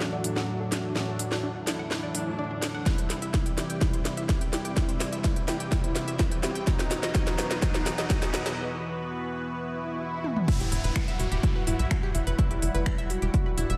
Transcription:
Already playing: A2 E3 F#3 D4 F#4 A4 E5
0.00 D4, snare
0.13 D5
0.24 A2 F#3 D4, open hi-hat
0.36 F#5, snare
0.48 D4
0.60 A4
0.72 D4 F#4, snare, open hi-hat
0.84 D5
0.96 A2 F#3 D4, snare
1.08 A4
1.19 D4, open hi-hat
1.32 D5, snare
1.43 D4
1.56 F#5
1.67 D4 E4, snare, open hi-hat
1.79 F#5
1.91 D4, snare
2.03 D5
2.15 A2 F#3 D4, open hi-hat
2.27 A2 F#3 D4
2.39 D4 D5
2.51 D4
2.62 D4, snare, open hi-hat
2.75 F#5
2.86 C3 G3 C4 E4 G4 D5, kick, snare, closed hi-hat, riser
2.98 C5, closed hi-hat
3.10 E4, snare, open hi-hat
3.22 E5, closed hi-hat
3.34 E4, kick, snare, closed hi-hat
3.46 G5, closed hi-hat
3.58 E4 G4, snare, open hi-hat
3.70 G5, closed hi-hat
3.81 C3 G3 E4, kick, snare, closed hi-hat
3.93 C5, closed hi-hat
4.05 E4, snare, open hi-hat
4.17 E5, closed hi-hat
4.29 E4, kick, snare, closed hi-hat
4.41 G5, closed hi-hat
4.53 E4 G4, snare, open hi-hat
4.65 G5, closed hi-hat
4.77 C3 G3 E4 F#4, kick, snare, closed hi-hat
4.89 C5, closed hi-hat
5.00 E4, snare, open hi-hat
5.13 E5, closed hi-hat
5.24 E4, kick, snare, closed hi-hat
5.36 G5, closed hi-hat
5.48 E4 G4, snare, open hi-hat
5.60 G5, closed hi-hat
5.72 C3 G3 E4, kick, snare, closed hi-hat
5.84 C5, closed hi-hat
5.95 E4, snare, open hi-hat
6.08 E5, closed hi-hat
6.19 E4, kick, snare, closed hi-hat
6.31 G5, closed hi-hat
6.43 E4 G4, snare, open hi-hat
6.55 G5, closed hi-hat
6.67 B2 E3 F#3 B3 D#4 B4, kick, snare, closed hi-hat
6.79 B4, snare, closed hi-hat
6.91 D#4, snare, open hi-hat
7.03 D#5, snare, closed hi-hat
7.15 B2 F#3 D#4, kick, snare, closed hi-hat
7.27 B4, snare, closed hi-hat
7.38 D#4, snare, open hi-hat
7.51 D#5, snare, closed hi-hat
7.62 B2 F#3 D#4, kick, snare, closed hi-hat
7.74 B4, snare, closed hi-hat
7.86 D#4, snare, open hi-hat
7.98 D#5, snare, closed hi-hat
8.10 B2 F#3 D#4, kick, snare, closed hi-hat
8.22 B4, snare, closed hi-hat
8.34 D#4, snare, open hi-hat
8.46 D#5, snare, closed hi-hat
9.53 swell
10.24 high tom
10.36 mid tom
10.48 G2 F#3 E4 E5 F#5, kick, closed hi-hat, downlifter
10.60 E1 G4 G5, closed hi-hat
10.72 E1 E4 E5, open hi-hat
10.84 E1 B4 B5, closed hi-hat
10.96 E4 E5, finger snap, kick, closed hi-hat
11.08 E5 E6, closed hi-hat
11.19 E1 E4 F#4 E5, open hi-hat
11.32 E1 G4 G5, closed hi-hat
11.43 E4 E5, kick, closed hi-hat
11.56 B4 B5
11.67 E1 G2 F#3 E4 E5, open hi-hat
11.79 B1 E5 E6, closed hi-hat
11.91 E4, finger snap, kick, closed hi-hat
12.03 G4 G5
12.15 F#1 E4 E5, open hi-hat
12.27 F#1 B4 B5, closed hi-hat
12.39 F#3 G3 E4 E5, kick, closed hi-hat
12.51 F#1 G4 G5, closed hi-hat
12.62 F#1 E4 E5, open hi-hat
12.74 F#1 B4 B5, closed hi-hat
12.86 E4 E5, finger snap, kick, closed hi-hat
12.98 E5 E6, closed hi-hat
13.10 E1 E4 F#4 E5, open hi-hat
13.22 E1 G4 G5, closed hi-hat
13.34 E4 E5, kick, closed hi-hat
13.46 B4 B5
13.58 E1 G2 G3 E4 E5, open hi-hat
13.70 E1 E5 E6, closed hi-hat

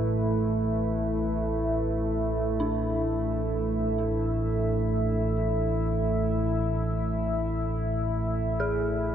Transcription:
Already playing: A1 A2 A3 E4 B4
1.19 E5
2.60 D4
8.56 G#4 G#5

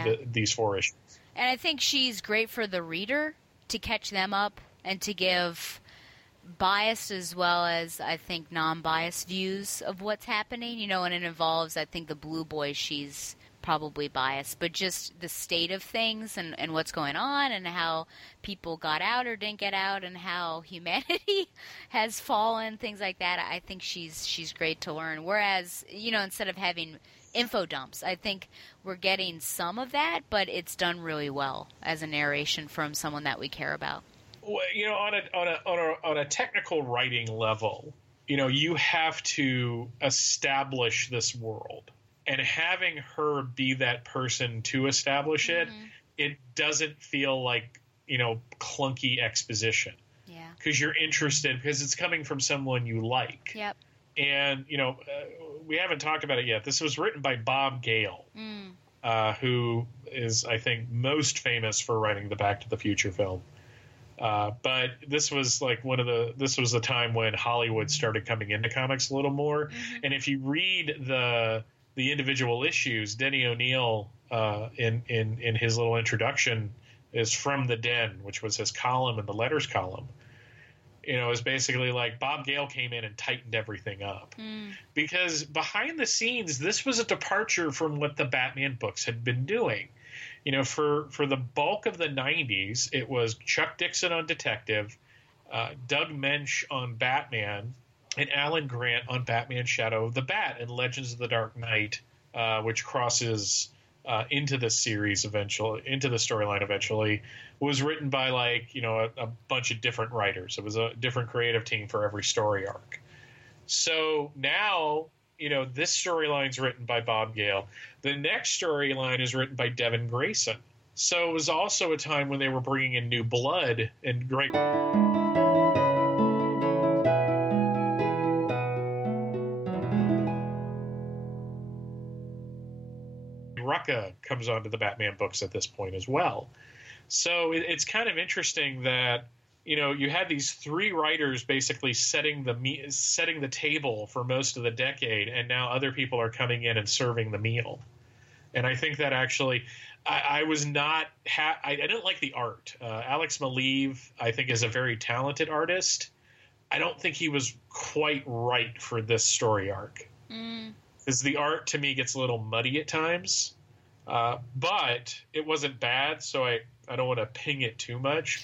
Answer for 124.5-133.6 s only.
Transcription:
124.53 D3 D5 F#5 B5
124.73 E4
124.93 G#3
125.14 E4
125.35 E3 C#5 E5
125.55 E4
125.75 C#3 B4 D#5
125.96 E4
126.18 A3
126.40 E4
126.61 E3 A4 C#5
126.83 E4
127.04 B2 B4 E5 G#5
127.28 E4
127.50 G#3
127.74 E4
127.99 E3 G#4 B4
128.24 E4
128.49 B2 B4 D#5 F#5
128.76 F#4
129.05 A3
129.34 F#4
129.66 F#3
129.73 E2
129.82 B2
129.91 G#3
129.98 B3 F#4
130.09 E4
130.18 G#4
130.27 G#5

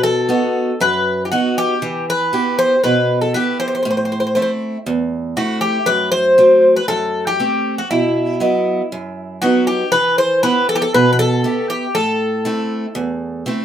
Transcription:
Already playing: B2
0.03 A4
0.29 B3 D#4 F#4
0.80 F#2 B4
1.25 G4
1.32 B3 D#4 F#4
1.58 G4
1.82 E3
2.10 B4
2.33 B3 E4 G4
2.59 C5
2.84 B2 B4
3.21 A4
3.34 B3 E4 G4 B4
3.60 C5
3.68 C5
3.75 C5
3.83 A2 C5
3.90 C5
3.97 C5
4.05 C5
4.12 C5
4.20 C5
4.27 C5
4.35 A3 C4 E4 C5
4.42 C5
4.86 E2
5.37 A3 C4 E4 F#4
5.61 G4
5.86 F#2 B4
6.12 C5
6.38 F#3 A3 C4
6.76 B4
6.88 F#2 A4
7.27 G4
7.40 A3 C4
7.78 F#4
7.91 B2 E4
8.40 F#3 B3 D#5
8.92 F#2
9.42 F#3 B3 D#4 F#4
9.67 G4
9.92 E3 B4
10.18 C5
10.43 B3 E4 G4 B4
10.69 A4
10.76 G4
10.82 A4
10.94 B2 B4
11.13 B4
11.19 A4
11.44 B3 E4 G4
11.70 G4
11.95 A2 A4
12.45 A3 C4 E4
12.95 E2
13.46 A3 C4 E4

